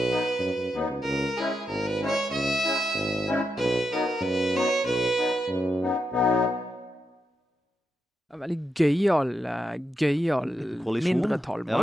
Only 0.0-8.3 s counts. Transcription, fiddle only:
0.00 0.74 B4 loud
1.03 1.39 A#4 medium
1.37 1.67 G#4 medium
1.68 1.88 A#4 medium
1.87 2.03 B4 medium
2.06 2.31 C#5 loud
2.32 3.25 E5 loud
3.58 3.94 B4 loud
3.93 4.24 A#4 medium
4.22 4.58 B4 loud
4.57 4.85 C#5 loud
4.86 5.45 B4 loud

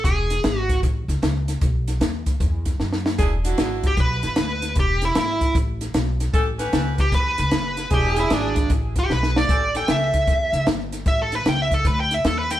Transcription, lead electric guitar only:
0.05 0.59 G#4 medium
0.59 0.79 F#4 medium
3.87 3.99 G4 medium
4.00 4.75 B4 medium
4.80 5.03 G4 medium
5.05 5.17 E4 medium
5.19 5.56 E4 medium
7.00 7.13 G4 medium
7.15 7.90 B4 medium
7.94 8.18 G4 loud
8.19 8.33 E4 medium
8.33 8.70 D4 loud
8.99 9.11 G4 medium
9.12 9.36 B4 medium
9.37 9.74 D5 medium
9.77 9.89 G5 medium
9.91 10.66 E5 loud
11.08 11.20 E5 loud
11.22 11.35 A4 medium
11.35 11.46 B4 medium
11.49 11.60 G5 medium
11.62 11.73 E5 medium
11.74 11.87 A4 medium
11.87 11.99 B4 medium
12.00 12.14 G5 medium
12.14 12.25 E5 medium
12.27 12.38 A4 medium
12.39 12.51 B4 medium
12.51 12.59 G5 medium

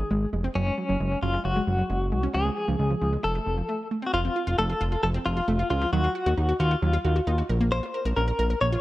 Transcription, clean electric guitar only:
0.00 0.29 G#4 medium
0.55 1.19 C#4 medium
1.23 1.45 F4 medium
1.45 2.34 F#4 medium
2.34 3.20 G#4 loud
3.24 3.87 A4 medium
4.06 4.13 F#4 medium
4.14 4.58 F4 loud
4.59 5.02 A4 loud
5.03 5.09 A4 loud
5.26 5.69 F4 medium
5.70 5.92 F4 medium
5.93 6.56 F#4 loud
6.60 7.45 F4 medium
7.72 8.16 C5 loud
8.16 8.61 A#4 loud
8.61 8.80 C#5 loud

